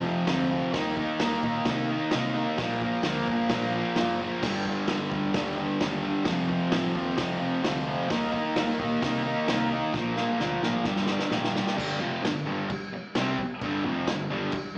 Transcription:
Already playing: fretless electric bass F1, distorted electric guitar F2
0.03 distorted electric guitar C3 F3
0.26 fretless electric bass D2, distorted electric guitar F2 C3 F3, snare, open hi-hat
0.49 distorted electric guitar C3 F3
0.73 fretless electric bass D#2, distorted electric guitar D#3 A#3 D#4, kick, snare, open hi-hat
0.96 distorted electric guitar A#3 D#4, kick
1.20 fretless electric bass D#2, distorted electric guitar D#3 A#3 D#4, snare, open hi-hat
1.43 fretless electric bass A#2, distorted electric guitar A#3 D#4, kick
1.65 fretless electric bass C3, distorted electric guitar D#3, kick, snare, open hi-hat
1.69 distorted electric guitar A#3 D#4
1.90 distorted electric guitar A#3 D#4
2.11 fretless electric bass C3, distorted electric guitar D#3 A#3, snare, open hi-hat
2.15 distorted electric guitar D#4
2.35 distorted electric guitar A#3 D#4
2.58 fretless electric bass A#1, distorted electric guitar A#2 F3 A#3, kick, snare, open hi-hat
2.81 distorted electric guitar F3 A#3, kick
3.03 fretless electric bass D2, distorted electric guitar A#2 F3, snare, open hi-hat
3.09 distorted electric guitar A#3
3.27 fretless electric bass G1, distorted electric guitar A#3, kick
3.32 distorted electric guitar F3
3.49 fretless electric bass A#1, distorted electric guitar A#2 F3, kick, snare, open hi-hat
3.54 distorted electric guitar A#3
3.73 distorted electric guitar F3 A#3
3.96 fretless electric bass F#1, distorted electric guitar A#2 F3 A#3, snare, open hi-hat
4.20 distorted electric guitar F3 A#3
4.41 fretless electric bass G1, distorted electric guitar G2 D3 G3, kick, snare, crash
4.65 distorted electric guitar D3 G3, kick
4.87 fretless electric bass G1, distorted electric guitar G2 D3 G3, snare, open hi-hat
5.10 fretless electric bass D2, distorted electric guitar D3 G3, kick
5.34 fretless electric bass D#2, distorted electric guitar G2 D3 G3, kick, snare, open hi-hat
5.57 distorted electric guitar D3 G3
5.80 fretless electric bass D#2, distorted electric guitar G2 D3, snare, open hi-hat
5.84 distorted electric guitar G3
6.04 distorted electric guitar D3 G3
6.25 fretless electric bass F1, distorted electric guitar F2 C3 F3, kick, snare, open hi-hat
6.49 distorted electric guitar C3 F3, kick
6.71 fretless electric bass A1, distorted electric guitar F2 C3 F3, snare, open hi-hat
6.95 fretless electric bass D#2, distorted electric guitar C3 F3, kick
7.17 fretless electric bass F1, distorted electric guitar F2 C3 F3, kick, snare, open hi-hat
7.38 distorted electric guitar C3 F3
7.62 fretless electric bass D2, distorted electric guitar F2 C3 F3, snare, open hi-hat
7.87 distorted electric guitar C3 F3
8.09 fretless electric bass D#2, distorted electric guitar D#3 A#3 D#4, kick, snare, open hi-hat
8.32 distorted electric guitar A#3 D#4, kick
8.56 fretless electric bass D#2, distorted electric guitar D#3 A#3 D#4, snare, open hi-hat
8.79 fretless electric bass A#2, distorted electric guitar A#3 D#4, kick
9.01 fretless electric bass C3, distorted electric guitar D#3 A#3 D#4, kick, snare, open hi-hat
9.23 distorted electric guitar A#3 D#4
9.47 fretless electric bass C2, distorted electric guitar D#3 A#3 D#4, snare, open hi-hat
9.71 distorted electric guitar A#3 D#4
9.94 fretless electric bass A#1, distorted electric guitar A#2 F3 A#3, kick, snare
10.17 distorted electric guitar F3 A#3, snare
10.39 fretless electric bass D2, distorted electric guitar A#2 F3 A#3, snare
10.63 fretless electric bass A1, distorted electric guitar F3 A#3, snare
10.84 fretless electric bass G1, distorted electric guitar G2 D3 G3, kick, snare
10.96 snare
11.06 distorted electric guitar G3, snare
11.11 distorted electric guitar D3
11.19 snare
11.30 fretless electric bass A#1, distorted electric guitar G2 D3 G3, snare
11.44 snare
11.54 distorted electric guitar D3 G3, snare
11.67 snare
11.76 fretless electric bass G1, distorted electric guitar G2 D3 G3, kick, crash
12.00 fretless electric bass F1, distorted electric guitar F2 C3 F3
12.23 fretless electric bass G1, distorted electric guitar G2 D3, snare, crash
12.45 fretless electric bass G1, distorted electric guitar G2 D3 G3
12.70 muted distorted electric guitar stroke, muted fretless electric bass stroke, kick, crash
12.93 muted distorted electric guitar stroke, muted fretless electric bass stroke
13.15 fretless electric bass C2, distorted electric guitar C3 G3 C4, snare, crash
13.39 muted distorted electric guitar stroke, kick
13.62 fretless electric bass G1, distorted electric guitar G2 D3 G3, kick, crash
13.84 fretless electric bass F1, distorted electric guitar F2 C3 F3
14.07 fretless electric bass G1, distorted electric guitar G2 D3, snare, crash
14.30 fretless electric bass G1, distorted electric guitar G2 D3 G3
14.52 muted distorted electric guitar stroke, kick, crash

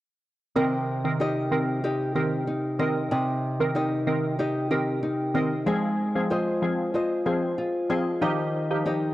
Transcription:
0.56 nylon-string guitar C3 D#5, synth pluck D#3 C4 A#4
1.04 synth pluck D#3 C4 A#4
1.20 nylon-string guitar D#4 G4 D#5
1.51 synth pluck D#3 C4 A#4
1.84 nylon-string guitar D#4 G4 D#5
2.15 synth pluck D#3 C4 A#4, nylon-string guitar G4
2.47 nylon-string guitar D#4
2.79 synth pluck D#3 C4 A#4, nylon-string guitar D#5
3.11 nylon-string guitar C3 D#5
3.60 synth pluck D#3 C4 A#4
3.75 nylon-string guitar D#4 G4 D#5
4.07 synth pluck D#3 C4 A#4
4.39 nylon-string guitar D#4 G4 D#5
4.71 synth pluck D#3 C4 A#4, nylon-string guitar G4
5.03 nylon-string guitar D#4
5.34 synth pluck D#3 C4 A#4, nylon-string guitar D#5
5.66 synth pluck F3 C4 G#4, nylon-string guitar G#3 D#5
6.15 synth pluck F3 C4 G#4
6.30 nylon-string guitar F4 C5 D#5
6.62 synth pluck F3 C4 G#4
6.94 nylon-string guitar F4 C5 D#5
7.26 synth pluck F3 C4 G#4, nylon-string guitar C5
7.58 nylon-string guitar F4
7.90 synth pluck F3 C4 G#4, nylon-string guitar D#5
8.21 nylon-string guitar D#3 D#5, synth pluck F3 D#4 G4
8.70 synth pluck F3 D#4 G4
8.86 nylon-string guitar D#4 G4 D#5

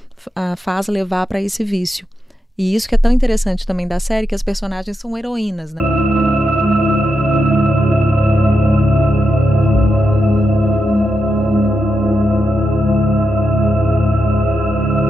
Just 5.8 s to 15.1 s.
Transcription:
Already playing: synth drone C#2 G#2, ambient pad G#3 E4 C#5 E5, synth texture E5
9.75 taiko

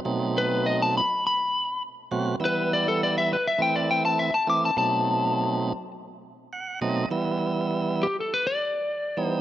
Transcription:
0.05 tonewheel organ B2 F#3 A3 C4 D#4
0.38 lead electric guitar B4
0.66 lead electric guitar D#5
0.82 lead electric guitar A5
0.97 lead electric guitar B5
1.27 lead electric guitar B5
2.11 tonewheel organ B2 F#3 A3 C4 F#4
2.40 tonewheel organ E3 G3 B3 E4
2.45 lead electric guitar B4
2.73 lead electric guitar D5
2.88 lead electric guitar A4
3.03 lead electric guitar D5
3.18 lead electric guitar E5
3.33 lead electric guitar B4
3.48 lead electric guitar E5
3.58 tonewheel organ E3 A3 C4 E4, lead electric guitar G5
3.76 lead electric guitar D5
3.91 lead electric guitar G5
4.05 lead electric guitar A5
4.19 lead electric guitar E5
4.34 lead electric guitar A5
4.47 tonewheel organ E3 A3 C4 E4, lead electric guitar D6
4.65 lead electric guitar A5
4.77 tonewheel organ B2 F#3 A3 C4 D#4, lead electric guitar A5
6.53 tonewheel organ F#5
6.81 tonewheel organ B2 F#3 A3 C4 D#4 D#5
7.11 tonewheel organ E3 G3 B3 E4
8.03 lead electric guitar G4
8.20 lead electric guitar A4
8.34 lead electric guitar B4
8.47 lead electric guitar D5
9.17 tonewheel organ E3 G3 B3 D#4
9.26 lead electric guitar C5

